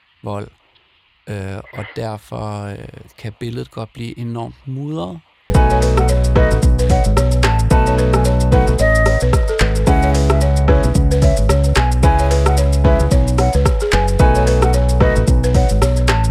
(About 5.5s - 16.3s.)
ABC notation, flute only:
X:1
M:4/4
L:1/16
Q:"Swing 16ths" 1/4=111
K:Bmix
V:1 name="Flute"
g2 z f z2 d z3 f z3 a z | a2 z g z2 f z d3 z4 z | f2 z e z2 c z3 e z3 g z | g2 z f z2 e z3 f z3 g z |
g2 z f z2 d z3 f z3 a z |]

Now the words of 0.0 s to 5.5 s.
vold. Øh, og derfor øh, kan billedet godt blive enormt mudret,